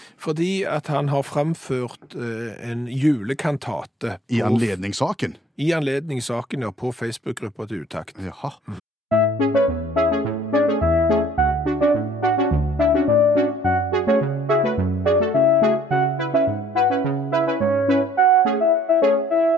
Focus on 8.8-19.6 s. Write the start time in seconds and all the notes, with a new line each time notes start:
9.11 A2 E5
9.39 C#4 G#4
9.54 A3 C#4 B4 C#5
9.68 E2
9.96 C#4 G#4 E5
10.11 A3 C#4 G#4
10.25 A2
10.53 C#4 G#4 D5
10.68 A3 C#4 G#4
10.81 E2 E5
11.09 A3 C#4 G#4
11.38 D2 F#5
11.65 D4 F#4
11.81 C#4 D4 F#4 D5
11.94 A2
12.22 D4 F#4 F#5
12.38 C#4 D4 F#4
12.51 D2
12.79 D4 E4 E5
12.94 C#4 D4 F#4
13.08 A2 D5
13.35 C#4 D4 F#4
13.64 F#2 F#5
13.92 F#4 G#4
14.07 A3 F#4 G#4 C#5
14.21 C#3
14.49 F#4 G#4 E5
14.64 A3 F#4 B4
14.77 F#2
15.05 F#4 G#4 D5
15.20 A3 F#4 A4
15.34 C#3 E5
15.62 A3 F#4 G#4
15.91 C#3 F#5
16.19 E4 B4
16.34 C#4 E4 B4 E5
16.47 G#2
16.75 E4 B4 F#5
16.90 C#4 E4 B4
17.04 C#3
17.32 E4 B4 E5
17.47 C#4 E4 B4
17.60 G#2 C#5
17.88 C#4 E4 B4
18.17 F#5
18.45 A3 C#4 G#4
18.60 E5
18.89 E5
19.02 A3 C#4 G#4 C#5
19.30 E5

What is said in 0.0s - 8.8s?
Fordi at han har framført eh, en julekantate I på- anledning saken? i anledningssaken, ja, på Facebook-gruppa til Utakt. Jaha.